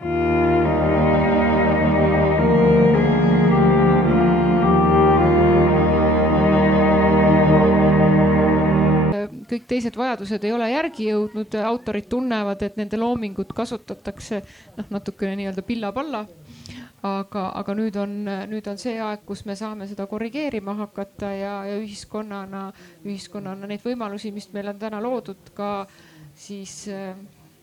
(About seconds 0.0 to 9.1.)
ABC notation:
X:1
M:4/4
L:1/8
Q:1/4=53
K:Eb
V:1 name="Cello"
F E3 B A G F | G F E4- E z |]
V:2 name="Cello"
z B,2 B, B, B,2 B, | z G,2 G,2 G,2 G, |]
V:3 name="Cello" clef=bass
z G,2 G, F, F,2 F, | z E,2 E,2 E,2 E, |]
V:4 name="Cello" clef=bass
E,,2 E,,2 D,,2 D,,2 | E,,2 E,,2 E,,2 E,,2 |]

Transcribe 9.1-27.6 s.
kõik teised vajadused ei ole järgi jõudnud. autorid tunnevad, et nende loomingut kasutatakse noh, natukene nii-öelda pilla-palla aga, aga nüüd on, nüüd on see aeg, kus me saame seda korrigeerima hakata ja, ja ühiskonnana, ühiskonnana neid võimalusi, mis meil on täna loodud, ka siis äh,